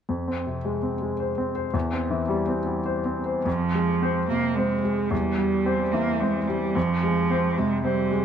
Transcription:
0.09 1.70 F2 soft
0.28 0.58 C4 soft
0.46 0.76 C3 soft
0.65 0.94 G#3 soft
0.83 1.12 C4 soft
1.02 1.31 G#3 soft
1.20 1.49 C5 soft
1.38 1.67 C4 soft
1.55 1.74 C5 soft
1.74 3.42 E2 soft
1.92 2.22 C4 soft
2.10 2.40 E3 soft
2.28 2.59 G3 soft
2.47 2.78 C4 soft
2.67 2.98 G3 soft
2.86 3.18 C5 soft
3.05 3.38 C4 soft
3.26 3.46 C5 soft
3.45 5.07 F2 soft
3.45 4.25 F3 soft
3.74 4.19 G#3 soft
4.02 4.27 C4 soft
4.02 4.27 C5 soft
4.29 4.73 C3 soft
4.29 4.57 A#3 soft
4.56 5.12 G#3 soft
4.56 4.81 C4 soft
4.56 4.82 C5 soft
4.84 5.11 G#3 soft
5.11 6.72 E2 soft
5.11 5.93 G3 soft
5.38 5.82 G3 soft
5.66 5.90 C4 soft
5.66 5.91 C5 soft
5.92 6.38 E3 soft
5.92 6.21 A#3 soft
6.20 6.49 G#3 soft
6.20 6.45 C4 soft
6.20 6.45 C5 soft
6.48 6.76 G3 soft
6.75 8.24 F2 soft
6.75 7.59 F3 medium
7.03 7.47 G#3 soft
7.30 7.55 C4 soft
7.30 7.55 C5 soft
7.57 8.01 C3 soft
7.57 7.84 G#3 soft
7.84 8.24 G3 soft
7.84 8.09 C4 soft
7.84 8.09 C5 soft
8.11 8.24 G#3 soft

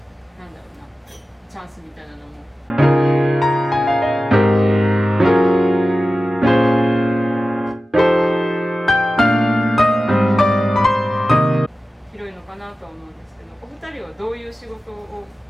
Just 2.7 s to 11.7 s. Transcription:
2.70 2.82 A#2 medium
2.70 2.83 C#4 medium
2.70 2.81 F4 medium
2.70 2.82 G#4 medium
2.70 2.83 C5 medium
2.78 4.28 C#3 medium
2.78 4.28 D#4 medium
2.78 4.29 F4 medium
2.82 4.30 G#4 medium
2.82 4.30 A#4 medium
3.42 3.70 A#5 medium
3.72 3.86 G#5 medium
3.87 4.01 F5 medium
4.02 4.30 D#5 medium
4.31 5.22 G#2 medium
4.31 5.23 C4 medium
4.31 5.23 D#4 medium
4.31 5.23 G4 medium
4.31 5.24 A#4 medium
5.20 6.40 F#3 medium
5.20 6.41 C#4 medium
5.20 6.42 F4 medium
5.24 6.43 G#4 medium
5.24 6.43 A#4 medium
6.42 7.62 A#2 medium
6.42 7.62 C#4 medium
6.42 7.63 F4 medium
6.46 7.64 G#4 medium
6.46 7.64 C5 medium
7.94 9.13 F3 medium
7.94 9.14 D#4 medium
7.94 9.15 G4 medium
7.98 9.16 A4 medium
7.98 9.16 C5 medium
8.88 9.16 G5 medium
8.88 9.19 G6 medium
9.18 9.58 A#2 medium
9.18 9.58 A3 medium
9.18 9.58 D4 medium
9.18 9.75 F5 medium
9.18 9.80 F6 loud
9.78 10.35 D#5 medium
9.78 10.40 D#6 loud
10.08 10.94 G#2 medium
10.08 10.95 G3 medium
10.08 10.95 C4 medium
10.38 10.75 D5 medium
10.38 10.78 D6 loud
10.76 10.83 B5 medium
10.84 11.27 C5 medium
10.84 11.31 C6 loud
11.29 11.67 C3 soft
11.29 11.67 D#3 medium
11.29 11.67 A#3 medium
11.29 11.67 D#5 medium
11.29 11.67 D#6 loud

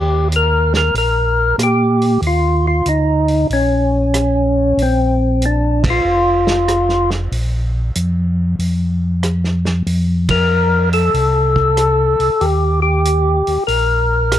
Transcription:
0.00 0.91 D#2 medium
0.00 0.28 G4 medium
0.32 closed hi-hat soft
0.36 0.73 A#4 medium
0.74 0.95 A#4 loud
0.74 snare soft
0.94 1.54 A#1 medium
0.94 1.56 A#4 loud
0.94 open hi-hat soft
1.58 2.18 A#2 medium
1.58 cross-stick medium
1.58 closed hi-hat medium
1.63 2.21 G4 medium
2.02 open hi-hat soft
2.22 2.82 D#2 medium
2.22 open hi-hat soft
2.27 2.66 F4 medium
2.67 2.88 F4 medium
2.86 3.46 D2 medium
2.86 3.47 D#4 medium
2.86 closed hi-hat soft
3.28 open hi-hat soft
3.50 4.73 A#1 medium
3.50 4.83 C#4 medium
3.50 open hi-hat soft
4.14 cross-stick medium
4.14 closed hi-hat medium
4.77 6.01 A#1 loud
4.77 open hi-hat soft
4.82 5.45 C4 medium
5.42 5.83 D4 medium
5.42 closed hi-hat soft
5.84 kick medium
5.84 ride medium
5.90 7.10 F4 loud
6.05 7.28 F1 medium
6.47 snare medium
6.68 cross-stick medium
6.68 closed hi-hat medium
6.89 snare soft
7.11 snare soft
7.32 7.92 A#1 medium
7.32 open hi-hat soft
7.95 8.55 F2 medium
7.95 closed hi-hat medium
8.59 9.82 F2 medium
8.59 open hi-hat soft
9.23 cross-stick medium
9.23 closed hi-hat soft
9.44 snare soft
9.65 snare soft
9.86 11.10 F2 medium
9.86 open hi-hat soft
10.29 10.89 A#4 medium
10.29 kick medium
10.29 ride medium
10.93 12.46 A4 loud
10.93 open hi-hat soft
11.14 12.16 C2 medium
11.14 open hi-hat soft
11.56 kick medium
11.77 cross-stick medium
11.77 closed hi-hat medium
12.19 12.30 C2 soft
12.19 open hi-hat soft
12.41 13.43 D#2 loud
12.41 12.80 G4 loud
12.41 open hi-hat soft
12.82 13.64 G4 medium
13.05 closed hi-hat soft
13.47 13.58 D#2 soft
13.47 open hi-hat soft
13.67 14.39 A#1 medium
13.67 14.39 A#4 medium
13.67 open hi-hat soft
14.32 cross-stick medium
14.32 closed hi-hat medium

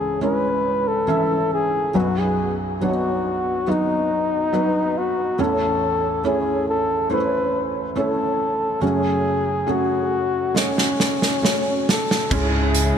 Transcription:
0.00 1.91 C#2 soft
0.00 1.91 G#2 soft
0.00 0.17 E3 soft
0.00 0.21 G#3 soft
0.00 0.21 C#4 soft
0.00 0.22 E4 soft
0.00 0.22 G#4 medium
0.00 0.22 C#5 medium
0.21 1.04 G#3 medium
0.21 1.04 C#4 soft
0.21 1.04 E4 soft
0.21 0.89 B4 medium
0.21 1.04 C#5 medium
0.87 1.52 A4 medium
1.07 1.90 E3 medium
1.07 1.90 C#4 soft
1.07 1.90 E4 soft
1.07 1.90 E5 medium
1.53 1.98 G#4 medium
1.94 5.34 B1 soft
1.94 5.35 F#2 soft
1.94 2.76 F#3 medium
1.94 2.77 B3 soft
1.94 2.77 D#4 soft
1.94 2.20 F#4 medium
1.94 2.77 B4 medium
2.19 2.55 G#4 medium
2.81 3.63 F#3 medium
2.81 3.63 B3 soft
2.81 2.88 D4 soft
2.81 3.71 F#4 medium
2.81 3.63 C#5 medium
2.88 3.66 D#4 medium
3.67 4.49 F#3 soft
3.67 4.49 B3 soft
3.67 4.49 D#4 soft
3.67 4.99 D#4 medium
3.67 4.49 F#4 medium
4.52 5.34 F#3 medium
4.52 5.34 B3 medium
4.52 5.34 D#4 soft
4.52 5.35 B4 medium
4.98 5.42 F#4 medium
5.38 8.78 A1 soft
5.38 8.78 E2 medium
5.38 6.20 A3 medium
5.38 6.20 C#4 medium
5.38 6.20 E4 medium
5.38 6.25 A4 medium
5.38 6.20 C#5 medium
6.24 7.06 A3 medium
6.24 7.06 C#4 medium
6.24 7.06 E4 medium
6.24 6.65 G#4 medium
6.24 7.06 C#5 medium
6.69 7.08 A4 medium
7.09 7.91 A3 medium
7.09 7.92 C#4 soft
7.09 7.92 E4 soft
7.09 7.66 B4 medium
7.09 7.17 C5 soft
7.17 7.95 C#5 medium
7.95 8.77 A3 medium
7.95 8.78 C#4 soft
7.95 8.78 E4 soft
7.95 8.79 A4 medium
7.95 8.78 C#5 medium
8.81 12.27 F#2 soft
8.81 12.27 C#3 soft
8.81 9.63 A3 medium
8.81 9.63 C#4 soft
8.81 9.63 F#4 soft
8.81 9.72 G#4 medium
8.81 9.63 C#5 medium
9.66 10.50 A3 soft
9.66 10.50 C#4 soft
9.66 10.50 F#4 soft
9.66 10.59 F#4 medium
9.66 10.50 G#4 medium
10.54 11.39 A3 soft
10.54 11.39 C#4 soft
10.54 11.89 C#4 medium
10.54 11.39 F#4 soft
10.54 11.39 D#5 soft
10.54 snare soft
10.78 snare soft
11.00 snare medium
11.22 snare soft
11.42 12.27 A3 soft
11.42 12.27 C#4 soft
11.42 12.27 F#4 soft
11.42 12.27 C#5 medium
11.42 snare medium
11.89 12.29 A4 medium
11.89 snare medium
12.11 snare medium
12.30 12.93 C#2 medium
12.30 12.97 G#2 soft
12.30 12.97 C#3 medium
12.30 12.97 G#3 medium
12.30 12.97 C#4 medium
12.30 12.97 E4 medium
12.30 12.97 G#4 medium
12.30 12.97 C#5 medium
12.30 kick medium
12.30 crash medium
12.74 closed hi-hat medium

